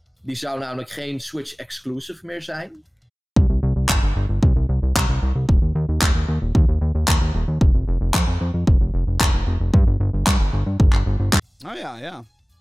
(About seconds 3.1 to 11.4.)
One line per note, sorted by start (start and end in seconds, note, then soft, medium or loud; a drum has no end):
3.36 3.47 C2 medium
3.36 kick loud
3.50 3.60 C2 medium
3.63 3.74 C2 medium
3.76 3.87 C2 medium
3.89 4.00 G1 medium
3.89 kick medium
3.89 clap loud
4.03 4.13 G1 medium
4.16 4.27 G1 medium
4.29 4.40 G1 medium
4.43 4.53 C2 medium
4.43 kick loud
4.56 4.67 C2 medium
4.69 4.80 C2 medium
4.82 4.93 C2 medium
4.96 5.06 C2 loud
4.96 kick loud
4.96 clap loud
5.09 5.20 C2 medium
5.22 5.33 C2 medium
5.35 5.46 C2 medium
5.49 5.59 D#1 loud
5.49 kick loud
5.62 5.73 D#2 medium
5.75 5.86 D#2 medium
5.89 5.99 D#2 medium
6.02 6.13 D#1 loud
6.02 kick loud
6.02 clap loud
6.15 6.26 D#2 medium
6.28 6.39 D#2 medium
6.42 6.52 D#1 medium
6.55 6.66 D#2 loud
6.55 kick loud
6.68 6.79 D#2 medium
6.81 6.92 D#2 medium
6.95 7.05 D#2 medium
7.08 7.19 D#2 medium
7.08 kick loud
7.08 clap loud
7.21 7.32 D#2 medium
7.35 7.45 D#1 medium
7.48 7.59 D#2 medium
7.61 7.72 F1 loud
7.61 kick loud
7.74 7.85 F1 medium
7.88 7.98 F1 medium
8.01 8.12 F1 medium
8.14 8.25 F2 loud
8.14 kick loud
8.14 clap loud
8.27 8.38 F2 medium
8.41 8.51 F2 medium
8.54 8.65 F2 medium
8.67 8.78 F1 medium
8.67 kick loud
8.80 8.91 F1 medium
8.94 9.04 F1 medium
9.07 9.18 F1 medium
9.20 9.31 F1 loud
9.20 kick loud
9.20 clap loud
9.34 9.44 F1 medium
9.47 9.58 F1 medium
9.60 9.71 F1 medium
9.74 9.84 G2 loud
9.74 kick loud
9.87 9.97 G1 medium
10.00 10.11 G1 medium
10.13 10.24 G1 medium
10.27 10.37 G2 loud
10.27 kick loud
10.27 clap loud
10.40 10.51 G1 medium
10.53 10.64 G1 medium
10.66 10.77 G2 medium
10.80 10.90 G1 loud
10.80 kick loud
10.93 11.04 G1 medium
10.93 clap soft
11.06 11.17 G1 medium
11.20 11.30 G1 medium
11.33 11.40 G2 medium
11.33 kick loud
11.33 clap loud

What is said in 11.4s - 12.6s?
Oh ja, ja.